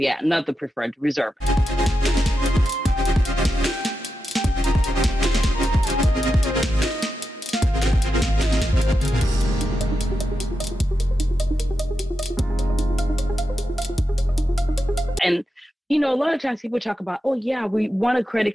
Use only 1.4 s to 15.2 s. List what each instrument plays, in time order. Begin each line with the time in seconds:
Already playing: 808-style bass F1, supersaw synth C#4 F4 G#4 C5 D#5
1.46 soft synth lead G#5, closed hi-hat
1.57 kick
1.66 closed hi-hat
1.77 soft synth lead G#5
1.86 808-style bass F1, supersaw synth C#4 F4 G#4 D#5, kick, snare, closed hi-hat
2.06 soft synth lead A#5, snare, closed hi-hat
2.17 snare
2.26 kick, snare, closed hi-hat
2.37 soft synth lead C6
2.46 closed hi-hat
2.57 kick
2.66 soft synth lead C6, closed hi-hat
2.69 closed hi-hat
2.72 closed hi-hat
2.85 808-style bass D#1, supersaw synth C#4 F4 G4 C5 D#5, soft synth lead G5, kick, closed hi-hat
3.05 closed hi-hat
3.16 kick
3.25 soft synth lead F5, closed hi-hat
3.45 808-style bass D#1, kick, snare, closed hi-hat
3.65 soft synth lead G5, snare, closed hi-hat
3.85 snare, closed hi-hat
4.05 closed hi-hat
4.25 closed hi-hat
4.28 closed hi-hat
4.31 closed hi-hat
4.35 soft synth lead G5, snare
4.44 808-style bass D#1, supersaw synth C#4 F4 G4 C5 D#5, kick, closed hi-hat
4.64 soft synth lead A#5, closed hi-hat
4.75 kick
4.84 closed hi-hat
4.95 soft synth lead G5
5.04 808-style bass D#1, supersaw synth C#4 F4 G4 C5 D#5, kick, snare, closed hi-hat
5.24 soft synth lead C6, snare, closed hi-hat
5.35 snare
5.43 kick, snare, closed hi-hat
5.54 soft synth lead A#5
5.63 closed hi-hat
5.74 kick
5.83 soft synth lead G#5, closed hi-hat
5.87 closed hi-hat
5.90 closed hi-hat
6.03 808-style bass G#1, supersaw synth C4 A#4, soft synth lead D#5, kick, closed hi-hat
6.23 closed hi-hat
6.34 kick
6.43 soft synth lead C5, closed hi-hat
6.63 808-style bass G#1, supersaw synth F4, kick, snare, closed hi-hat
6.83 soft synth lead D#5, snare, closed hi-hat
7.02 snare, closed hi-hat
7.22 closed hi-hat
7.42 closed hi-hat
7.46 closed hi-hat
7.49 closed hi-hat
7.53 soft synth lead F5, snare
7.62 808-style bass G#1, supersaw synth C4 F4 G#4 A#4 C5, kick, closed hi-hat
7.82 soft synth lead G5, snare, closed hi-hat
7.93 kick
8.02 closed hi-hat
8.13 soft synth lead F5
8.22 808-style bass G#1, supersaw synth C4 F4 G#4 D#5, kick, snare, closed hi-hat
8.42 soft synth lead D#5, snare, closed hi-hat
8.53 snare
8.61 808-style bass G#1, supersaw synth C4 F4 A#4 F5, kick, snare, closed hi-hat
8.72 808-style bass G#1, supersaw synth C4 F4 G#4 A#4 F5, soft synth lead C5
8.81 closed hi-hat
8.92 kick
9.01 soft synth lead G#4, closed hi-hat, high tom
9.05 closed hi-hat
9.08 closed hi-hat
9.12 mid tom
9.19 808-style bass F1, grand piano G#3 A#3 D#4 G4, synth arpeggio sound D#4, closed hi-hat, crash, impact
9.32 synth arpeggio sound G4
9.41 synth arpeggio sound A#4, closed hi-hat
9.52 synth arpeggio sound C5
9.61 synth arpeggio sound D#4, closed hi-hat
9.72 synth arpeggio sound F4
9.81 synth arpeggio sound D#5, closed hi-hat
9.92 synth arpeggio sound D#4
10.01 synth arpeggio sound A#4, closed hi-hat
10.11 synth arpeggio sound G4
10.20 synth arpeggio sound D#5, closed hi-hat
10.31 synth arpeggio sound G#4
10.40 synth arpeggio sound G4, closed hi-hat
10.51 synth arpeggio sound F4
10.60 synth arpeggio sound D#5, closed hi-hat
10.64 closed hi-hat
10.67 closed hi-hat
10.71 synth arpeggio sound F4
10.80 808-style bass F1, synth arpeggio sound D#4, closed hi-hat
10.91 synth arpeggio sound G4
11.00 synth arpeggio sound A#4, closed hi-hat
11.11 synth arpeggio sound C5
11.20 synth arpeggio sound D#4, closed hi-hat
11.31 synth arpeggio sound F4
11.40 synth arpeggio sound D#5, closed hi-hat
11.50 synth arpeggio sound D#4
11.59 synth arpeggio sound A#4, closed hi-hat
11.70 synth arpeggio sound G4
11.79 synth arpeggio sound D#5, closed hi-hat
11.90 synth arpeggio sound G#4
11.99 synth arpeggio sound G4, closed hi-hat
12.10 synth arpeggio sound F4
12.19 synth arpeggio sound D#5, closed hi-hat
12.23 closed hi-hat
12.26 closed hi-hat
12.30 synth arpeggio sound F4
12.37 808-style bass F1, grand piano G#3 C4 D#4 F4, synth arpeggio sound D#4, closed hi-hat
12.50 synth arpeggio sound G#4
12.59 synth arpeggio sound C#5, closed hi-hat
12.70 synth arpeggio sound D#5
12.79 synth arpeggio sound D#4, closed hi-hat
12.90 synth arpeggio sound F4
12.98 synth arpeggio sound F5, closed hi-hat
13.09 synth arpeggio sound D#4
13.18 synth arpeggio sound C#5, closed hi-hat
13.29 synth arpeggio sound G#4
13.38 synth arpeggio sound F5, closed hi-hat
13.49 synth arpeggio sound C5
13.58 synth arpeggio sound G#4, closed hi-hat
13.69 synth arpeggio sound F4
13.78 synth arpeggio sound F5, closed hi-hat
13.82 closed hi-hat
13.85 closed hi-hat
13.89 synth arpeggio sound F4
13.98 808-style bass F1, synth arpeggio sound D#4, closed hi-hat
14.09 synth arpeggio sound G#4
14.18 synth arpeggio sound C#5, closed hi-hat
14.29 synth arpeggio sound D#5
14.38 synth arpeggio sound D#4, closed hi-hat
14.49 synth arpeggio sound F4
14.58 synth arpeggio sound F5, closed hi-hat
14.68 synth arpeggio sound D#4
14.77 synth arpeggio sound C#5, closed hi-hat
14.88 synth arpeggio sound G#4
14.97 synth arpeggio sound F5, closed hi-hat
15.08 synth arpeggio sound C5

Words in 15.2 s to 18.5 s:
And you know, a lot of times people talk about, oh yeah, we want a credit